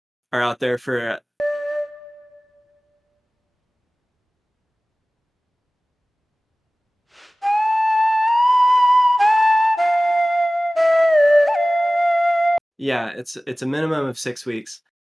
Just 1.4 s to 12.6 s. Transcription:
Already playing: D5
7.43 G#5
7.60 A5
8.28 A#5
8.43 B5
9.19 A5
9.78 F5
10.76 E5
11.19 D5
11.48 A5
11.56 F5

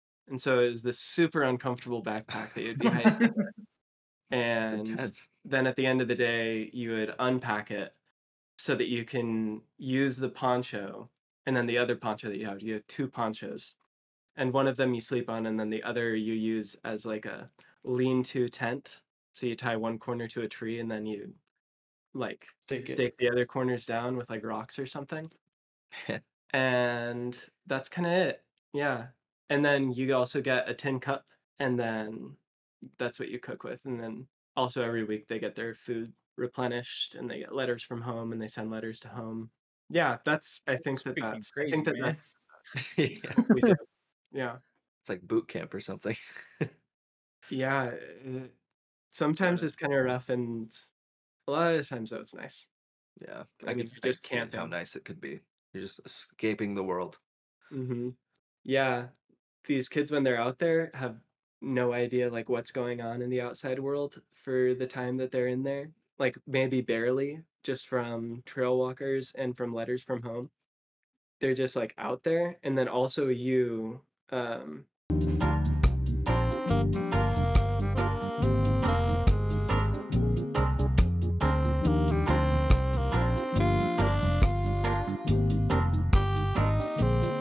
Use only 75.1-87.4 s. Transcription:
Already playing: D#2 F3 D4 D#4 G4
75.21 D#2 A#2, closed hi-hat, cabasa
75.41 D2 G3 D4 F4 G4 A#4, closed hi-hat, cabasa
75.65 D#2 A#2, cabasa
75.83 C2, kick, cross-stick, closed hi-hat, cabasa
76.06 D#2 A#2, closed hi-hat, cabasa
76.26 A#1 G3 C4 D4 F4 G4 A#4, closed hi-hat, cabasa
76.51 F4 G4, cabasa
76.66 F3 A#3 D4, closed hi-hat
76.70 G1 A#3 G4, cabasa
76.93 G2 D3 G3, closed hi-hat, cabasa
77.12 G1 A#3 D4 F4 G4 A#4, closed hi-hat, cabasa
77.36 F1 G2 D3, closed hi-hat, cabasa
77.55 G1, kick, cross-stick, closed hi-hat, cabasa
77.79 G2 D3 G3, closed hi-hat, cabasa
77.95 A#3 C4 D4 F4 A#4, closed hi-hat
77.99 A#3 G4, cabasa
78.21 G2 D3, muted clean electric guitar stroke, cabasa
78.38 D3 A#3
78.42 G#1 C4 G4, closed hi-hat, cabasa
78.65 G#2 D#3, closed hi-hat, cabasa
78.83 F1 G3 A#3 C4 D4 G4 A#4, closed hi-hat, cabasa
78.88 A#3
79.08 G#2 D#3, cabasa
79.27 G1 G#3, kick, cross-stick, closed hi-hat, cabasa
79.50 G#2 D#3, closed hi-hat, cabasa
79.69 G#1 G3 A#3 C4 D4 G4 A#4, closed hi-hat, cabasa
79.93 D4 G4, cabasa
80.10 A#1 D3 A#3 C4, closed hi-hat, cabasa
80.16 G4
80.22 G#4
80.36 A#2 F3, closed hi-hat, cabasa
80.55 C2 G#3 C4 D4 G#4 A#4, closed hi-hat, cabasa
80.79 C2 D4 G#4, closed hi-hat, cabasa
80.98 F2, kick, cross-stick, closed hi-hat, cabasa
81.22 A#2 F3, closed hi-hat, cabasa
81.41 D2 G#3 C4 D4 G#4 A#4, closed hi-hat, cabasa
81.65 A#2 F3, cabasa
81.81 F3 D4, cabasa
81.85 D#2 A#3 D#4 G4, closed hi-hat
82.08 D#2 A#2 G3, closed hi-hat, cabasa
82.26 D2 G3 C4 D4 F4 G4 A#4, closed hi-hat, cabasa
82.51 D#2 A#2, cabasa
82.70 C2, kick, cross-stick, closed hi-hat, cabasa
82.93 D#2 A#2, closed hi-hat, cabasa
82.97 A#3
83.12 A#1 G3 D4 F4 G4 A#4, closed hi-hat, cabasa
83.17 C4
83.36 F4 G4, closed hi-hat, cabasa
83.52 G1 F3 A#3, closed hi-hat, cabasa
83.57 D4 F4 G4
83.79 G2 D3, closed hi-hat, cabasa
83.98 G1 A#3 D4 F4 G4 A#4, closed hi-hat, cabasa
84.22 F1 G2 D3, cabasa
84.41 G1 F4, kick, cross-stick, closed hi-hat, cabasa
84.64 G2 D3, closed hi-hat, cabasa
84.84 A#3 D4 F4 G4 A#4, closed hi-hat, cabasa
85.07 G2 D3, muted clean electric guitar stroke, cabasa
85.25 D#3 A#3 B3, closed hi-hat, cabasa
85.29 G#1 G4
85.35 C4
85.50 G#2 D#3, closed hi-hat, cabasa
85.70 F1 G3 A#3 C4 D4 G4 A#4, closed hi-hat, cabasa
85.93 G#2 D#3, cabasa
86.13 G1 G4, kick, cross-stick, closed hi-hat, cabasa
86.36 G#2 D#3, closed hi-hat, cabasa
86.55 G#1 G3 A#3 C4 D4 D#4 G4 A#4, closed hi-hat, cabasa
86.79 D4 G4, cabasa
86.96 D3 A#3, closed hi-hat, cabasa
87.00 A#1 C4 G#4
87.22 A#2 F3, closed hi-hat, cabasa

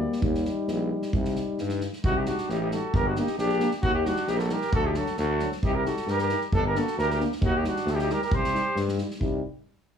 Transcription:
Already playing: G3 A#3 D5
0.12 snare
0.21 D#2 G3 D#4, kick
0.35 snare
0.45 snare
0.67 A#1, snare
1.02 snare
1.13 C2 G3 D#4, kick
1.25 snare
1.36 snare
1.58 G2, snare
1.69 snare
1.80 snare
1.93 snare
2.04 C2 D#4 F#4, kick
2.16 D#4 G4
2.26 G3 D4 D#4 F#4, snare
2.38 snare
2.49 A1 D#4 G4, snare
2.60 D#4 G4
2.71 G3 D#4 F#4 A4, snare
2.94 G1 G4 A#4, kick
3.07 D4 F#4
3.16 A#3 D4 D#4 G4, snare
3.27 snare
3.38 A#1 D4 G4, snare
3.49 snare
3.60 A#3 D4, snare
3.71 snare
3.82 D#2 D#4 F#4, kick
3.94 D#4 G4
4.05 G3 D4 D#4 F#4, snare
4.16 snare
4.27 A#1 D#4 G4, snare
4.36 F#4 G4 A4 A#4, snare
4.49 G3 D#4 G4 A#4, snare
4.61 snare
4.73 D2 F#4 A4, kick
4.84 D#4 G4
4.94 F#3 D4 F#4 A4, snare
5.06 snare
5.17 D2 F#4 A4, snare
5.39 F#3 D4, snare
5.52 snare
5.63 C2 D#4 G4, kick
5.74 G4 A#4
5.86 G3 D#4 F#4 A4, snare
5.97 snare
6.07 G2 G4 A#4, snare
6.18 G4 A#4, snare
6.29 G3 D#4, snare
6.41 snare
6.53 G1 D4 A4, kick
6.67 G4 A#4
6.75 A#3 D4 F#4 A4, snare
6.87 snare
6.98 D2 G4 A#4, snare
7.10 G4 A#4, snare
7.20 A#3 D4, snare
7.32 snare
7.41 D#2 D#4 F#4, kick
7.56 D#4 G4
7.64 G3 D#4 F#4, snare
7.68 D4
7.76 snare
7.86 D2, snare
7.90 F#4 A4
7.94 D#4 G4
7.99 D#4 G4, snare
8.09 G3 D#4 G4 A#4, snare
8.22 G4 A#4, snare
8.32 C2 G4 C5, kick
8.44 snare
8.53 G3 D#4, snare
8.75 G2, snare
8.88 snare
8.98 G3 D#4, snare
9.10 snare
9.20 C2 G3 D#4, kick

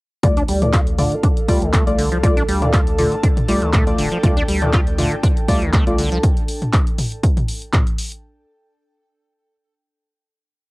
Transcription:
0.23 D2 D3 A3 D4 F4 A4 D5, kick, closed hi-hat
0.31 A4
0.35 D4 F5, closed hi-hat
0.48 D2 G3, open hi-hat
0.62 D#3 A3 F4 D5, closed hi-hat, mid tom
0.73 F4, kick, clap, closed hi-hat
0.79 A5
0.87 closed hi-hat
0.98 D3 A3 F4 D5, open hi-hat, mid tom
1.12 D#3, closed hi-hat
1.23 D4, kick, closed hi-hat
1.37 closed hi-hat
1.48 D2 G3 A3 F4 D5, kick, open hi-hat
1.62 D2 D#3, closed hi-hat
1.73 A3, kick, clap, closed hi-hat
1.87 C2 A3 F4 D5, closed hi-hat
1.98 D3, open hi-hat
2.12 F3, closed hi-hat
2.23 D3 A3 F4 D5, kick, closed hi-hat
2.37 D4, closed hi-hat
2.48 D2 G3, open hi-hat
2.62 D#3 A3 F4 D5, closed hi-hat, mid tom
2.73 F4, kick, clap, closed hi-hat
2.87 closed hi-hat
2.98 D3 A3 F4 D5, open hi-hat, mid tom
3.12 D#3, closed hi-hat
3.23 D4, kick, closed hi-hat
3.37 closed hi-hat, mid tom
3.48 C2 G3 A3 F4 D5, open hi-hat
3.52 G5
3.62 D2 D#3, closed hi-hat
3.73 A3, kick, clap, closed hi-hat, mid tom
3.87 A3 F4 D5, closed hi-hat
3.98 D1 D3, open hi-hat
4.12 F3, closed hi-hat
4.23 D2 D3 A3 F4 D5, kick, closed hi-hat
4.37 D4, closed hi-hat
4.48 D2 G3, open hi-hat
4.62 D#3 A3 F4 D5, closed hi-hat, mid tom
4.73 F4, kick, clap, closed hi-hat
4.87 closed hi-hat
4.98 D3 A3 F4 D5, open hi-hat, mid tom
5.12 D#3, closed hi-hat
5.23 D4, kick, closed hi-hat
5.37 closed hi-hat
5.48 D2 G3 A3 F4 D5, kick, open hi-hat
5.62 D2 D#3, closed hi-hat
5.73 A3, kick, clap, closed hi-hat
5.87 C2 A3 F4 D5, closed hi-hat
5.98 D3, open hi-hat
6.12 F3, closed hi-hat
6.23 kick, closed hi-hat
6.37 closed hi-hat
6.48 open hi-hat
6.62 closed hi-hat, mid tom
6.73 kick, clap, closed hi-hat
6.87 closed hi-hat
6.98 open hi-hat, mid tom
7.12 closed hi-hat
7.23 kick, closed hi-hat
7.37 closed hi-hat, mid tom
7.48 open hi-hat
7.62 closed hi-hat
7.73 kick, clap, closed hi-hat, mid tom
7.87 closed hi-hat
7.98 open hi-hat
8.12 closed hi-hat

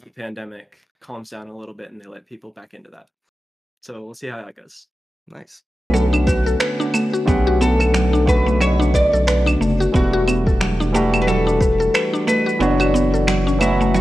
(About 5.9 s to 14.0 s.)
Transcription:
Already playing: B1 D3 A3 B3 C#4 F#4 F#5
5.93 F#3 A4, shaker
6.13 D4, claves, shaker
6.27 F#4 B4, kick, shaker
6.47 A4, shaker
6.60 B4, finger snap, shaker
6.80 D4, shaker
6.94 A3, claves, shaker
7.13 F#4, shaker
7.26 B1 D3 A3 B3 C#4 G4 F#5, kick, shaker
7.47 F#4
7.61 B3 A4, shaker
7.80 A4, claves, shaker
7.94 F#3, finger snap, shaker
8.13 D4, shaker
8.25 C#3 D3 A3 B3 B4, kick, shaker
8.30 F#4
8.47 A3, shaker
8.61 F#3 C#5, claves, shaker
8.80 D4, shaker
8.94 B4 D5, kick, shaker
9.13 B1 A4, shaker
9.27 B4, finger snap, shaker
9.46 D4, claves, shaker
9.60 F#1 A3, shaker
9.80 F#4, shaker
9.92 E1 E3 G3 A3 B3 D4 F#4, kick, shaker
9.96 F#4
10.13 F#4
10.27 B3, claves, shaker
10.46 A4, kick, shaker
10.60 F#3, finger snap, shaker
10.80 D4, shaker
10.92 E3 G3 A3 D4 F#4 G4, shaker
11.14 A3, claves, shaker
11.22 B4
11.27 F#3 A4, shaker
11.47 D4, shaker
11.60 B4, kick, shaker
11.80 A4, shaker
11.94 B4, finger snap, claves, shaker
12.13 D4, shaker
12.27 A3 B4, shaker
12.46 F#4, shaker
12.59 F#1 E3 F#3 B3 D4 F#4 C#5, shaker
12.80 F#4, claves, shaker
12.94 B3, shaker
13.14 A4, shaker
13.27 F#3, finger snap, shaker
13.47 C#4, shaker
13.59 E3 F#3 A3 B3 C#4 E4, claves, shaker
13.63 F#4
13.81 A3, shaker
13.94 F#3 F#4, shaker

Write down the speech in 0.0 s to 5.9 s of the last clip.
the pandemic calms down a little bit and they let people back into that. So we'll see how that goes. nice.